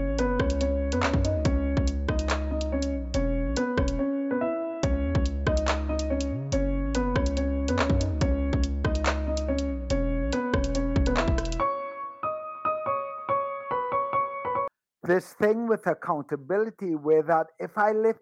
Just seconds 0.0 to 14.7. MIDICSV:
0, 0, Header, 1, 4, 480
1, 0, Start_track
1, 0, Key_signature, 4, "minor"
1, 0, Tempo, 422535
1, 1651, Time_signature, 4, 2, 24, 8
1, 16673, End_track
2, 0, Start_track
2, 0, Title_t, "Grand piano"
2, 0, Program_c, 0, 0
2, 0, Note_on_c, 0, 61, 76
2, 0, Note_on_c, 0, 73, 98
2, 184, Note_off_c, 0, 73, 0
2, 189, Note_off_c, 0, 61, 0
2, 214, Note_on_c, 0, 71, 91
2, 224, Note_on_c, 0, 59, 73
2, 439, Note_off_c, 0, 71, 0
2, 444, Note_off_c, 0, 59, 0
2, 453, Note_on_c, 0, 73, 85
2, 462, Note_on_c, 0, 61, 65
2, 675, Note_off_c, 0, 73, 0
2, 684, Note_off_c, 0, 61, 0
2, 692, Note_on_c, 0, 73, 89
2, 702, Note_on_c, 0, 61, 69
2, 1030, Note_off_c, 0, 73, 0
2, 1035, Note_off_c, 0, 61, 0
2, 1053, Note_on_c, 0, 71, 76
2, 1063, Note_on_c, 0, 59, 59
2, 1165, Note_off_c, 0, 71, 0
2, 1170, Note_off_c, 0, 59, 0
2, 1173, Note_on_c, 0, 73, 78
2, 1182, Note_on_c, 0, 61, 62
2, 1398, Note_off_c, 0, 73, 0
2, 1403, Note_off_c, 0, 61, 0
2, 1407, Note_on_c, 0, 75, 68
2, 1417, Note_on_c, 0, 63, 59
2, 1636, Note_off_c, 0, 75, 0
2, 1641, Note_off_c, 0, 63, 0
2, 1650, Note_on_c, 0, 73, 96
2, 1659, Note_on_c, 0, 61, 81
2, 2101, Note_off_c, 0, 73, 0
2, 2106, Note_off_c, 0, 61, 0
2, 2366, Note_on_c, 0, 75, 83
2, 2375, Note_on_c, 0, 63, 64
2, 2819, Note_off_c, 0, 75, 0
2, 2824, Note_off_c, 0, 63, 0
2, 2850, Note_on_c, 0, 75, 74
2, 2859, Note_on_c, 0, 63, 56
2, 3077, Note_off_c, 0, 75, 0
2, 3082, Note_off_c, 0, 63, 0
2, 3094, Note_on_c, 0, 73, 82
2, 3103, Note_on_c, 0, 61, 66
2, 3319, Note_off_c, 0, 73, 0
2, 3324, Note_off_c, 0, 61, 0
2, 3573, Note_on_c, 0, 73, 92
2, 3582, Note_on_c, 0, 61, 70
2, 4023, Note_off_c, 0, 73, 0
2, 4028, Note_off_c, 0, 61, 0
2, 4054, Note_on_c, 0, 71, 86
2, 4063, Note_on_c, 0, 59, 68
2, 4279, Note_off_c, 0, 71, 0
2, 4284, Note_off_c, 0, 59, 0
2, 4291, Note_on_c, 0, 73, 79
2, 4300, Note_on_c, 0, 61, 60
2, 4516, Note_off_c, 0, 73, 0
2, 4522, Note_off_c, 0, 61, 0
2, 4533, Note_on_c, 0, 73, 87
2, 4542, Note_on_c, 0, 61, 71
2, 4870, Note_off_c, 0, 73, 0
2, 4875, Note_off_c, 0, 61, 0
2, 4894, Note_on_c, 0, 71, 77
2, 4904, Note_on_c, 0, 59, 65
2, 5006, Note_off_c, 0, 71, 0
2, 5011, Note_off_c, 0, 59, 0
2, 5012, Note_on_c, 0, 76, 84
2, 5021, Note_on_c, 0, 64, 62
2, 5462, Note_off_c, 0, 76, 0
2, 5467, Note_off_c, 0, 64, 0
2, 5493, Note_on_c, 0, 73, 111
2, 5502, Note_on_c, 0, 61, 87
2, 5943, Note_off_c, 0, 73, 0
2, 5948, Note_off_c, 0, 61, 0
2, 6216, Note_on_c, 0, 75, 82
2, 6225, Note_on_c, 0, 63, 64
2, 6664, Note_off_c, 0, 75, 0
2, 6669, Note_off_c, 0, 63, 0
2, 6692, Note_on_c, 0, 75, 89
2, 6701, Note_on_c, 0, 63, 68
2, 6918, Note_off_c, 0, 75, 0
2, 6923, Note_off_c, 0, 63, 0
2, 6931, Note_on_c, 0, 73, 84
2, 6940, Note_on_c, 0, 61, 64
2, 7158, Note_off_c, 0, 73, 0
2, 7162, Note_off_c, 0, 61, 0
2, 7416, Note_on_c, 0, 73, 96
2, 7424, Note_on_c, 0, 61, 76
2, 7864, Note_off_c, 0, 73, 0
2, 7869, Note_off_c, 0, 61, 0
2, 7894, Note_on_c, 0, 71, 93
2, 7903, Note_on_c, 0, 59, 73
2, 8119, Note_off_c, 0, 71, 0
2, 8124, Note_off_c, 0, 59, 0
2, 8132, Note_on_c, 0, 73, 88
2, 8141, Note_on_c, 0, 61, 67
2, 8356, Note_off_c, 0, 73, 0
2, 8363, Note_off_c, 0, 61, 0
2, 8373, Note_on_c, 0, 73, 91
2, 8382, Note_on_c, 0, 61, 68
2, 8710, Note_off_c, 0, 73, 0
2, 8715, Note_off_c, 0, 61, 0
2, 8732, Note_on_c, 0, 71, 78
2, 8742, Note_on_c, 0, 59, 60
2, 8845, Note_off_c, 0, 71, 0
2, 8850, Note_off_c, 0, 59, 0
2, 8852, Note_on_c, 0, 73, 81
2, 8862, Note_on_c, 0, 61, 61
2, 9078, Note_off_c, 0, 73, 0
2, 9083, Note_off_c, 0, 61, 0
2, 9088, Note_on_c, 0, 75, 71
2, 9097, Note_on_c, 0, 63, 59
2, 9316, Note_off_c, 0, 75, 0
2, 9321, Note_off_c, 0, 63, 0
2, 9332, Note_on_c, 0, 73, 99
2, 9340, Note_on_c, 0, 61, 80
2, 9782, Note_off_c, 0, 73, 0
2, 9787, Note_off_c, 0, 61, 0
2, 10045, Note_on_c, 0, 75, 83
2, 10054, Note_on_c, 0, 63, 63
2, 10499, Note_off_c, 0, 75, 0
2, 10504, Note_off_c, 0, 63, 0
2, 10529, Note_on_c, 0, 75, 74
2, 10539, Note_on_c, 0, 63, 56
2, 10757, Note_off_c, 0, 75, 0
2, 10762, Note_off_c, 0, 63, 0
2, 10774, Note_on_c, 0, 73, 83
2, 10783, Note_on_c, 0, 61, 68
2, 10999, Note_off_c, 0, 73, 0
2, 11004, Note_off_c, 0, 61, 0
2, 11253, Note_on_c, 0, 73, 96
2, 11262, Note_on_c, 0, 61, 70
2, 11703, Note_off_c, 0, 73, 0
2, 11708, Note_off_c, 0, 61, 0
2, 11733, Note_on_c, 0, 71, 91
2, 11742, Note_on_c, 0, 59, 68
2, 11959, Note_off_c, 0, 71, 0
2, 11964, Note_off_c, 0, 59, 0
2, 11971, Note_on_c, 0, 73, 82
2, 11980, Note_on_c, 0, 61, 62
2, 12196, Note_off_c, 0, 73, 0
2, 12202, Note_off_c, 0, 61, 0
2, 12213, Note_on_c, 0, 73, 90
2, 12222, Note_on_c, 0, 61, 70
2, 12550, Note_off_c, 0, 73, 0
2, 12555, Note_off_c, 0, 61, 0
2, 12574, Note_on_c, 0, 71, 81
2, 12583, Note_on_c, 0, 59, 67
2, 12686, Note_off_c, 0, 71, 0
2, 12691, Note_off_c, 0, 59, 0
2, 12692, Note_on_c, 0, 76, 84
2, 12700, Note_on_c, 0, 64, 63
2, 13142, Note_off_c, 0, 76, 0
2, 13147, Note_off_c, 0, 64, 0
2, 13174, Note_on_c, 0, 85, 115
2, 13182, Note_on_c, 0, 73, 88
2, 13623, Note_off_c, 0, 85, 0
2, 13628, Note_off_c, 0, 73, 0
2, 13895, Note_on_c, 0, 87, 80
2, 13905, Note_on_c, 0, 75, 65
2, 14344, Note_off_c, 0, 87, 0
2, 14349, Note_off_c, 0, 75, 0
2, 14371, Note_on_c, 0, 87, 89
2, 14381, Note_on_c, 0, 75, 70
2, 14597, Note_off_c, 0, 87, 0
2, 14603, Note_off_c, 0, 75, 0
2, 14610, Note_on_c, 0, 85, 85
2, 14619, Note_on_c, 0, 73, 66
2, 14837, Note_off_c, 0, 85, 0
2, 14842, Note_off_c, 0, 73, 0
2, 15094, Note_on_c, 0, 85, 99
2, 15104, Note_on_c, 0, 73, 76
2, 15544, Note_off_c, 0, 85, 0
2, 15549, Note_off_c, 0, 73, 0
2, 15574, Note_on_c, 0, 83, 96
2, 15582, Note_on_c, 0, 71, 72
2, 15799, Note_off_c, 0, 83, 0
2, 15804, Note_off_c, 0, 71, 0
2, 15812, Note_on_c, 0, 85, 91
2, 15821, Note_on_c, 0, 73, 67
2, 16036, Note_off_c, 0, 85, 0
2, 16043, Note_off_c, 0, 73, 0
2, 16053, Note_on_c, 0, 85, 94
2, 16061, Note_on_c, 0, 73, 68
2, 16390, Note_off_c, 0, 85, 0
2, 16394, Note_off_c, 0, 73, 0
2, 16413, Note_on_c, 0, 83, 80
2, 16422, Note_on_c, 0, 71, 62
2, 16525, Note_off_c, 0, 83, 0
2, 16530, Note_off_c, 0, 71, 0
2, 16532, Note_on_c, 0, 85, 81
2, 16541, Note_on_c, 0, 73, 61
2, 16673, Note_off_c, 0, 73, 0
2, 16673, Note_off_c, 0, 85, 0
2, 16673, End_track
3, 0, Start_track
3, 0, Title_t, "808-style bass"
3, 0, Program_c, 1, 38
3, 90, Note_on_c, 1, 33, 94
3, 270, Note_on_c, 1, 30, 98
3, 287, Note_off_c, 1, 33, 0
3, 441, Note_off_c, 1, 30, 0
3, 449, Note_on_c, 1, 37, 110
3, 1050, Note_on_c, 1, 42, 99
3, 1067, Note_off_c, 1, 37, 0
3, 1170, Note_on_c, 1, 37, 104
3, 1187, Note_off_c, 1, 42, 0
3, 1284, Note_off_c, 1, 37, 0
3, 1290, Note_on_c, 1, 42, 106
3, 1530, Note_on_c, 1, 37, 98
3, 1547, Note_off_c, 1, 42, 0
3, 1644, Note_off_c, 1, 37, 0
3, 1651, Note_on_c, 1, 37, 112
3, 1996, Note_off_c, 1, 37, 0
3, 2010, Note_on_c, 1, 37, 102
3, 2356, Note_off_c, 1, 37, 0
3, 2369, Note_on_c, 1, 37, 106
3, 3331, Note_on_c, 1, 35, 103
3, 3348, Note_off_c, 1, 37, 0
3, 3559, Note_off_c, 1, 35, 0
3, 3571, Note_on_c, 1, 28, 112
3, 3931, Note_on_c, 1, 35, 99
3, 3948, Note_off_c, 1, 28, 0
3, 4045, Note_off_c, 1, 35, 0
3, 4289, Note_on_c, 1, 28, 104
3, 4520, Note_off_c, 1, 28, 0
3, 5491, Note_on_c, 1, 37, 112
3, 5731, Note_on_c, 1, 40, 97
3, 5748, Note_off_c, 1, 37, 0
3, 5844, Note_off_c, 1, 40, 0
3, 5851, Note_on_c, 1, 37, 99
3, 6196, Note_off_c, 1, 37, 0
3, 6210, Note_on_c, 1, 37, 103
3, 7170, Note_on_c, 1, 49, 98
3, 7187, Note_off_c, 1, 37, 0
3, 7398, Note_off_c, 1, 49, 0
3, 7409, Note_on_c, 1, 30, 107
3, 7771, Note_on_c, 1, 33, 95
3, 7788, Note_off_c, 1, 30, 0
3, 7950, Note_on_c, 1, 30, 100
3, 7967, Note_off_c, 1, 33, 0
3, 8121, Note_off_c, 1, 30, 0
3, 8130, Note_on_c, 1, 37, 106
3, 8731, Note_on_c, 1, 42, 101
3, 8748, Note_off_c, 1, 37, 0
3, 8850, Note_on_c, 1, 37, 103
3, 8867, Note_off_c, 1, 42, 0
3, 8964, Note_off_c, 1, 37, 0
3, 8970, Note_on_c, 1, 42, 111
3, 9210, Note_on_c, 1, 37, 96
3, 9227, Note_off_c, 1, 42, 0
3, 9324, Note_off_c, 1, 37, 0
3, 9331, Note_on_c, 1, 37, 113
3, 9676, Note_off_c, 1, 37, 0
3, 9690, Note_on_c, 1, 37, 102
3, 10036, Note_off_c, 1, 37, 0
3, 10049, Note_on_c, 1, 37, 106
3, 11010, Note_on_c, 1, 35, 101
3, 11027, Note_off_c, 1, 37, 0
3, 11238, Note_off_c, 1, 35, 0
3, 11250, Note_on_c, 1, 28, 110
3, 11610, Note_on_c, 1, 35, 102
3, 11628, Note_off_c, 1, 28, 0
3, 11724, Note_off_c, 1, 35, 0
3, 11969, Note_on_c, 1, 28, 104
3, 12431, Note_off_c, 1, 28, 0
3, 12450, Note_on_c, 1, 28, 107
3, 12691, Note_on_c, 1, 30, 99
3, 12708, Note_off_c, 1, 28, 0
3, 12805, Note_off_c, 1, 30, 0
3, 12810, Note_on_c, 1, 28, 104
3, 13156, Note_off_c, 1, 28, 0
3, 16673, End_track
4, 0, Start_track
4, 0, Title_t, "Drums"
4, 211, Note_on_c, 9, 42, 86
4, 324, Note_off_c, 9, 42, 0
4, 449, Note_on_c, 9, 36, 90
4, 451, Note_on_c, 9, 37, 100
4, 563, Note_off_c, 9, 36, 0
4, 564, Note_off_c, 9, 37, 0
4, 568, Note_on_c, 9, 42, 75
4, 682, Note_off_c, 9, 42, 0
4, 691, Note_on_c, 9, 42, 81
4, 804, Note_off_c, 9, 42, 0
4, 1046, Note_on_c, 9, 42, 77
4, 1160, Note_off_c, 9, 42, 0
4, 1169, Note_on_c, 9, 39, 126
4, 1282, Note_off_c, 9, 39, 0
4, 1290, Note_on_c, 9, 36, 90
4, 1404, Note_off_c, 9, 36, 0
4, 1416, Note_on_c, 9, 42, 81
4, 1530, Note_off_c, 9, 42, 0
4, 1648, Note_on_c, 9, 42, 85
4, 1650, Note_on_c, 9, 36, 123
4, 1762, Note_off_c, 9, 42, 0
4, 1764, Note_off_c, 9, 36, 0
4, 2010, Note_on_c, 9, 36, 95
4, 2124, Note_off_c, 9, 36, 0
4, 2130, Note_on_c, 9, 42, 83
4, 2243, Note_off_c, 9, 42, 0
4, 2369, Note_on_c, 9, 36, 92
4, 2370, Note_on_c, 9, 37, 100
4, 2483, Note_off_c, 9, 36, 0
4, 2484, Note_off_c, 9, 37, 0
4, 2488, Note_on_c, 9, 42, 78
4, 2602, Note_off_c, 9, 42, 0
4, 2610, Note_on_c, 9, 39, 102
4, 2611, Note_on_c, 9, 42, 78
4, 2723, Note_off_c, 9, 39, 0
4, 2724, Note_off_c, 9, 42, 0
4, 2966, Note_on_c, 9, 42, 80
4, 3079, Note_off_c, 9, 42, 0
4, 3208, Note_on_c, 9, 42, 76
4, 3322, Note_off_c, 9, 42, 0
4, 3568, Note_on_c, 9, 42, 90
4, 3682, Note_off_c, 9, 42, 0
4, 4050, Note_on_c, 9, 42, 84
4, 4163, Note_off_c, 9, 42, 0
4, 4289, Note_on_c, 9, 36, 93
4, 4290, Note_on_c, 9, 37, 96
4, 4403, Note_off_c, 9, 36, 0
4, 4403, Note_off_c, 9, 37, 0
4, 4408, Note_on_c, 9, 42, 77
4, 4521, Note_off_c, 9, 42, 0
4, 5490, Note_on_c, 9, 42, 86
4, 5491, Note_on_c, 9, 36, 121
4, 5603, Note_off_c, 9, 42, 0
4, 5604, Note_off_c, 9, 36, 0
4, 5851, Note_on_c, 9, 36, 98
4, 5964, Note_off_c, 9, 36, 0
4, 5971, Note_on_c, 9, 42, 82
4, 6085, Note_off_c, 9, 42, 0
4, 6210, Note_on_c, 9, 36, 96
4, 6211, Note_on_c, 9, 37, 101
4, 6324, Note_off_c, 9, 36, 0
4, 6325, Note_off_c, 9, 37, 0
4, 6329, Note_on_c, 9, 42, 78
4, 6443, Note_off_c, 9, 42, 0
4, 6451, Note_on_c, 9, 39, 107
4, 6452, Note_on_c, 9, 42, 79
4, 6565, Note_off_c, 9, 39, 0
4, 6566, Note_off_c, 9, 42, 0
4, 6807, Note_on_c, 9, 42, 81
4, 6921, Note_off_c, 9, 42, 0
4, 7050, Note_on_c, 9, 42, 76
4, 7164, Note_off_c, 9, 42, 0
4, 7410, Note_on_c, 9, 42, 89
4, 7523, Note_off_c, 9, 42, 0
4, 7891, Note_on_c, 9, 42, 84
4, 8005, Note_off_c, 9, 42, 0
4, 8130, Note_on_c, 9, 36, 95
4, 8132, Note_on_c, 9, 37, 99
4, 8243, Note_off_c, 9, 36, 0
4, 8245, Note_off_c, 9, 37, 0
4, 8250, Note_on_c, 9, 42, 76
4, 8363, Note_off_c, 9, 42, 0
4, 8372, Note_on_c, 9, 42, 78
4, 8485, Note_off_c, 9, 42, 0
4, 8728, Note_on_c, 9, 42, 75
4, 8841, Note_off_c, 9, 42, 0
4, 8850, Note_on_c, 9, 39, 125
4, 8963, Note_off_c, 9, 39, 0
4, 8970, Note_on_c, 9, 36, 91
4, 9084, Note_off_c, 9, 36, 0
4, 9098, Note_on_c, 9, 42, 80
4, 9211, Note_off_c, 9, 42, 0
4, 9329, Note_on_c, 9, 42, 91
4, 9330, Note_on_c, 9, 36, 119
4, 9443, Note_off_c, 9, 42, 0
4, 9444, Note_off_c, 9, 36, 0
4, 9690, Note_on_c, 9, 36, 97
4, 9804, Note_off_c, 9, 36, 0
4, 9810, Note_on_c, 9, 42, 86
4, 9924, Note_off_c, 9, 42, 0
4, 10049, Note_on_c, 9, 36, 95
4, 10050, Note_on_c, 9, 37, 104
4, 10163, Note_off_c, 9, 36, 0
4, 10164, Note_off_c, 9, 37, 0
4, 10169, Note_on_c, 9, 42, 77
4, 10283, Note_off_c, 9, 42, 0
4, 10290, Note_on_c, 9, 39, 104
4, 10291, Note_on_c, 9, 42, 79
4, 10404, Note_off_c, 9, 39, 0
4, 10405, Note_off_c, 9, 42, 0
4, 10646, Note_on_c, 9, 42, 76
4, 10760, Note_off_c, 9, 42, 0
4, 10889, Note_on_c, 9, 42, 76
4, 11003, Note_off_c, 9, 42, 0
4, 11249, Note_on_c, 9, 42, 87
4, 11363, Note_off_c, 9, 42, 0
4, 11730, Note_on_c, 9, 42, 83
4, 11843, Note_off_c, 9, 42, 0
4, 11969, Note_on_c, 9, 36, 92
4, 11970, Note_on_c, 9, 37, 102
4, 12083, Note_off_c, 9, 36, 0
4, 12084, Note_off_c, 9, 37, 0
4, 12088, Note_on_c, 9, 42, 74
4, 12202, Note_off_c, 9, 42, 0
4, 12211, Note_on_c, 9, 42, 78
4, 12324, Note_off_c, 9, 42, 0
4, 12450, Note_on_c, 9, 36, 97
4, 12564, Note_off_c, 9, 36, 0
4, 12567, Note_on_c, 9, 42, 77
4, 12680, Note_off_c, 9, 42, 0
4, 12689, Note_on_c, 9, 39, 123
4, 12803, Note_off_c, 9, 39, 0
4, 12810, Note_on_c, 9, 36, 91
4, 12924, Note_off_c, 9, 36, 0
4, 12930, Note_on_c, 9, 37, 85
4, 12931, Note_on_c, 9, 42, 66
4, 13010, Note_off_c, 9, 42, 0
4, 13010, Note_on_c, 9, 42, 66
4, 13043, Note_off_c, 9, 37, 0
4, 13090, Note_off_c, 9, 42, 0
4, 13090, Note_on_c, 9, 42, 74
4, 13204, Note_off_c, 9, 42, 0
4, 16673, End_track
0, 0, End_of_file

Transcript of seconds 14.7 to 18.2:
this thing with accountability where that if i lift